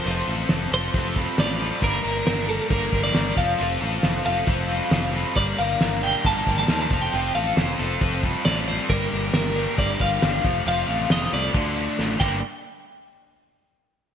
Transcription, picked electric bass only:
X:1
M:4/4
L:1/8
Q:1/4=136
K:Fmix
V:1 name="Picked electric bass" clef=bass
F,,, A,,, F,,, F,,, F,,,2 A,,,2 | G,,, G,,, G,,,2 G,,, G,,, G,,, F,,, | F,,, A,,, F,,, F,,, F,,,2 F,,,2 | G,,, G,,, G,,,2 G,,, G,,, E,, F,,, |
F,,, A,,, F,,, F,,, F,,,2 A,,,2 | G,,, G,,, G,,,2 G,,, G,,, G,,, F,,, | F,,, A,,, F,,, C,, D,,2 A,,, G,,, | z8 |]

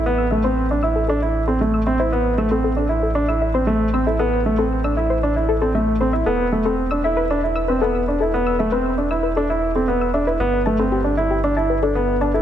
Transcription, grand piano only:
X:1
M:4/4
L:1/16
Q:1/4=116
K:Am
V:1 name="Grand piano"
B,2 A, C2 D E2 D E2 C A,2 C E | B,2 A, C2 D E2 D E2 C A,2 C E | B,2 A, C2 D E2 D E2 C A,2 C E | B,2 A, C2 D E2 D E2 C B,2 D E |
B,2 A, C2 D E2 D E2 C B,2 D E | B,2 A, C2 D E2 D E2 D B,2 D E |]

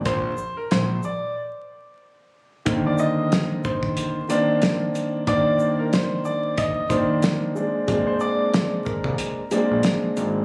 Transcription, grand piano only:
X:1
M:4/4
L:1/8
Q:"Swing 16ths" 1/4=92
K:Cm
V:1 name="Grand piano"
z8 | [D,E,B,C]4- [D,E,B,C] [E,B,CD]3 | [E,B,CD]4- [E,B,CD] [E,B,CD]2 [A,B,CD] | [A,B,CD]4- [A,B,CD] [A,B,CD]3 |]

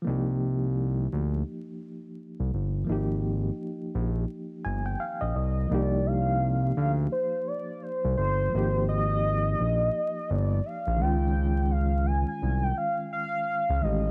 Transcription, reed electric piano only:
X:1
M:4/4
L:1/16
Q:"Swing 16ths" 1/4=85
K:Cm
V:1 name="Reed electric piano"
z16 | z8 z2 a g f e3 | z16 | z16 |
z16 |]
V:2 name="Reed electric piano"
[F,B,EG]16 | [F,B,EG]12- [F,B,EG]2 z2 | [F,B,EG]16 | [F,B,EG]12- [F,B,EG]2 [E,A,_DF]2- |
[E,A,_DF]12- [E,A,DF]2 [E,A,DG]2 |]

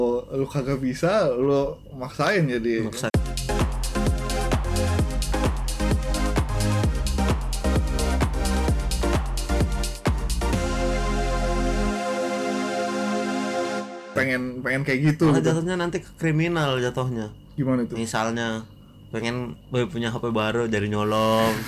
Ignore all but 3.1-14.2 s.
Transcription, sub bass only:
X:1
M:4/4
L:1/16
Q:1/4=130
K:Fm
V:1 name="Sub bass" clef=bass
F,,,3 F,,, z3 F,,,3 F,,,3 F,,3 | A,,,3 A,,, z3 A,,,3 A,,,3 A,,3 | C,,3 C,, z3 C,,3 C,,3 C,,3 | B,,,3 B,,, z3 B,,,3 z2 B,,,3 B,,, |
F,,,12 z4 | z16 |]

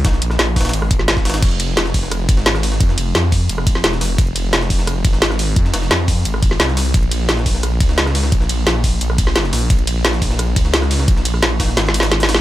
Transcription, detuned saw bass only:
X:1
M:4/4
L:1/8
Q:1/4=174
K:Fm
V:1 name="Detuned saw bass" clef=bass
B,,, B,,, B,,,2 A,,,4 | F,,,4- F,,, A,,,3 | F,, F,,, F,,2 F,,,3 F,,, | F,,,4- F,,, A,,,3 |
F,, F,,, F,,2 A,,,2 C,,2 | B,,,4- B,,, D,,3 | B,,, B,,, B,,,2 B,,,3 B,,, | B,,,4- B,,, D,,3 |
B,,, B,,, B,,,2 A,,,4 |]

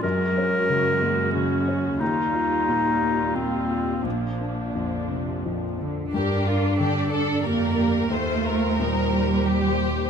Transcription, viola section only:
X:1
M:3/4
L:1/8
Q:1/4=89
K:Eblyd
V:1 name="Viola section"
[_A,_G]6 | [G,F]6 | [F,D]4- [F,D] z | [K:Gm] B2 A2 G2 |
F2 E G3 |]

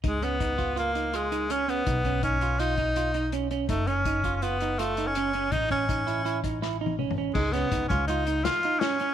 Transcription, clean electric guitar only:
X:1
M:5/4
L:1/8
Q:1/4=164
K:Dbmix
V:1 name="Clean electric guitar"
E D E F F E F E D D | E D E F F E F E D D | E D E F F E F E D D | E ^C E =E E _E =E _E C C |
E D E F F E F E D D |]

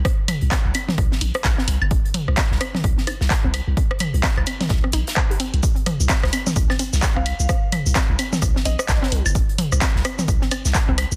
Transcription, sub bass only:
X:1
M:4/4
L:1/16
Q:"Swing 16ths" 1/4=129
K:Cm
V:1 name="Sub bass" clef=bass
z3 C,, z C,, z2 C,, z B,,, z B,,, z C,, G,,,- | G,,, z2 C,, z C,, z2 C,, z2 C,, z C,,2 C,, | z3 C,, z C,, z2 C,, z B,,, z4 C,, | z3 C,, z C,, z2 C,, z2 C,, z C,,2 C,, |
z3 C,, z C,, z2 C,, z B,,, z B,,, z C,, G,,,- | G,,, z2 C,, z C,, z2 C,, z2 C,, z C,,2 C,, |]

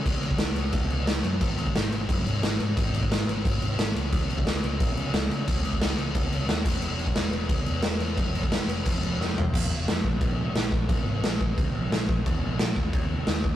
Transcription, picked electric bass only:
X:1
M:4/4
L:1/8
Q:1/4=177
K:Fphr
V:1 name="Picked electric bass" clef=bass
D,, D,, D,, D,, D,, D,, D,, G,, | A,,, A,,, A,,, A,,, G,,, A,, A,,, A,, | A,,, A,,, A,,, A,,, A,,, A,,, A,,, D,, | D,, D,, D,, D,, B,,, D, D,, D, |
D,, D,, D,, D,, D,, D,, E,, _F,,, | _F,,, F,,, F,,, F,,, D,, _F,, F,,, F,, | F,,, F,,, F,,, F,,, F,,, F,,, F,,, C,, | B,,, F,,, F,,, B,,, B,,,2 B,,,2 |
B,,, A,,, B,,,2 D,, B,,, B,,,2 | E,, B,,, B,,, E,, E,,2 E,,2 |]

